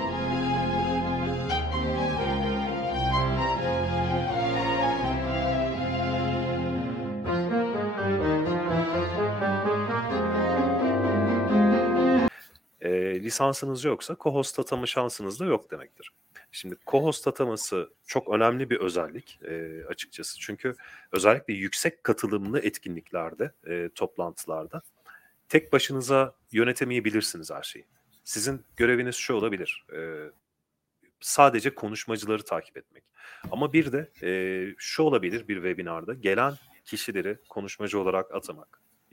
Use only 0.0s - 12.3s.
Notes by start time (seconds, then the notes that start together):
Already playing: C4
0.09 F1 F2 F3 G#3 C4 F4 C5 G#5
0.31 C4 G#4 F5
0.56 G#3 F4 C5
0.77 C4 G#4 F5
1.00 G#3 F4 C5
1.25 C4 G#4 F5
1.49 D#2 G5
1.71 C4 G4 C5 C6
1.95 G3 C4 G#5
2.17 C#2 F3 F4 A#4 G5
2.42 F3 F4 A#4
2.66 F3 A#3 F5
2.89 C2 G5
3.12 G3 E4 G4 C5 C6
3.36 E3 C4 A#5
3.59 F1 F2 F3 F4 G#4 C5 G#5
3.83 F3 F4 G#4 C5
4.07 F3 C4 G5
4.29 A#1 A#2 F3 C#4 F4 A#4 C#5 F5
4.56 A#5
4.81 G#5
5.01 C2 C3 E3 C4 E4 G4 C5 G5
5.27 F5
5.53 E5
5.75 F1 F2 G#3 C4 F4 G#4 C5 F5
6.51 F2
6.76 A#2
7.02 G#2
7.25 F2 F3 F4
7.49 A#2 A#3 A#4
7.73 G#2 G#3 G#4
7.77 G#3
7.97 G2 G3 G4
8.21 D#2 D#3 D#4
8.25 D#4
8.45 F2 F3 F4
8.68 E2 E3 E4
8.92 F2 F3 F4
8.96 F4
9.16 G#2 G#3 G#4
9.40 G2 G3 G4
9.62 G#2 G#3 G#4
9.86 A#2 A#3 A#4
10.09 F2 C3 G#3 C4 F4 G#4 C5 F5
10.33 C4 D#4 F4 G#4
10.57 C4 C#4 F4 G#4
10.79 G2 A#2 C4 E4 G4 A#4 C5 E5
11.03 G#3 C4 E4 A#4
11.27 A#3 C4 E4 A#4
11.48 F2 C3 G#3 C4 F4 G#4 C5 F5
11.72 A#3 C4 F4 C5
11.95 C4 F4 C5
12.18 F2 C3 A#3 C4 F4 C5 G#5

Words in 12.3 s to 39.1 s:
E, lisansınız yoksa co-host atama şansınız da yok demektir. Şimdi co-host ataması çok önemli bir özellik e, açıkçası. Çünkü özellikle yüksek katılımlı etkinliklerde, e, toplantılarda tek başınıza yönetemeyebilirsiniz her şeyi. Sizin göreviniz şu olabilir. E, sadece konuşmacıları takip etmek. Ama bir de e, şu olabilir bir webinarda gelen kişileri konuşmacı olarak atamak